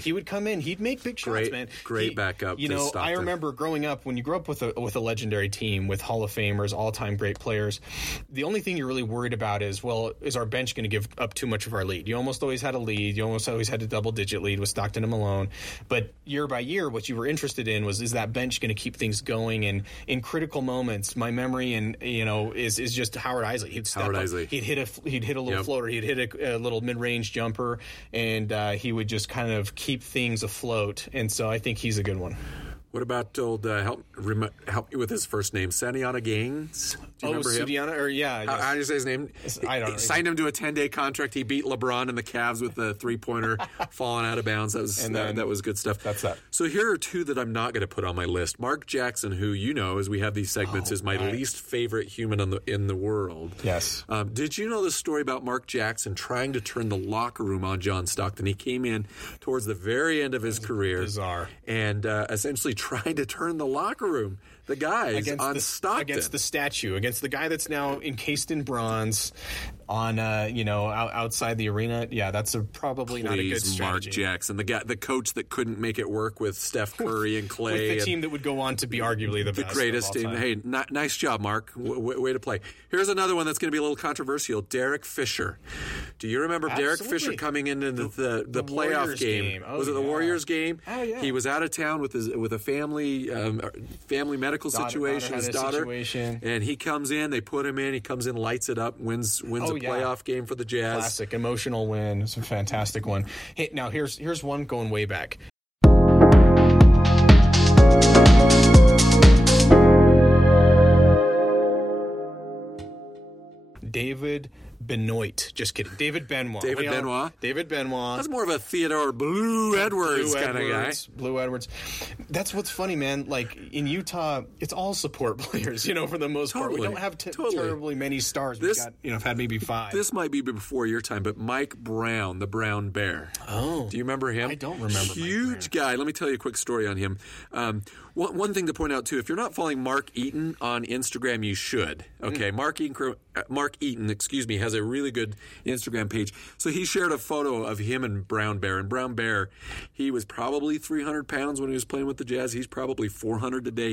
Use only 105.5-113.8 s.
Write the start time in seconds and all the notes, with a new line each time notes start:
105.84 F1 F3 G#3 C4 D#4 F4 G#4 C5 G#5 D#6, kick, closed hi-hat, cabasa
105.97 cabasa
106.08 open hi-hat, cabasa
106.14 G#4
106.21 F3 G#3 C4 D#4 G#4, closed hi-hat, cabasa
106.32 kick, snare, closed hi-hat
106.37 F5
106.46 cabasa
106.57 open hi-hat, cabasa
106.70 closed hi-hat, cabasa
106.81 kick, closed hi-hat, cabasa
106.94 cabasa
107.05 open hi-hat, cabasa
107.18 closed hi-hat, cabasa
107.29 kick, snare, closed hi-hat, cabasa
107.42 cabasa
107.53 open hi-hat, cabasa
107.66 closed hi-hat, cabasa
107.77 A#1 A#3 C#4 F4 G#4 A#4 C#5 C#6, kick, closed hi-hat, cabasa
107.91 cabasa
108.02 open hi-hat, cabasa
108.14 A#3 C#4 F4 G#4 C#5 D#5, closed hi-hat, cabasa
108.26 kick, snare, closed hi-hat, cabasa
108.39 C#5, cabasa
108.50 open hi-hat, cabasa
108.63 closed hi-hat, cabasa
108.74 C5, kick, closed hi-hat, cabasa
108.88 cabasa
108.99 open hi-hat, cabasa
109.11 A#4, closed hi-hat, cabasa
109.23 kick, snare, closed hi-hat, cabasa
109.36 cabasa
109.47 C5, open hi-hat, cabasa
109.60 closed hi-hat, cabasa
109.70 F1 F3 G#3 C4 D#4 F4 G#4 C5 D#5 G#5
109.79 G#4
109.86 F5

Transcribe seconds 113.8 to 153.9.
David Benoit. Just kidding. David Benoit. David We all- Benoit? David Benoit. That's more of a Theodore Blue Edwards Blue kind of guy. Blue Edwards. That's what's funny, man. Like in Utah, it's all support players. You know, for the most part, we don't have t- Totally. terribly many stars. This- We've got, you know, have had maybe five. This might be before your time, but Mike Brown, the Brown Bear. Oh. do you remember him? I don't remember Huge guy. Let me tell you a quick story on him. Um, one, one thing to point out too: if you're not following Mark Eaton on Instagram, you should. Okay, Hmm. Mark Eaton, uh, Mark Eaton, excuse me, has a really good Instagram page. So he shared a photo of him and Brown Bear. And Brown Bear, he was probably 300 pounds when he was playing with the Jazz. He's probably 400 today.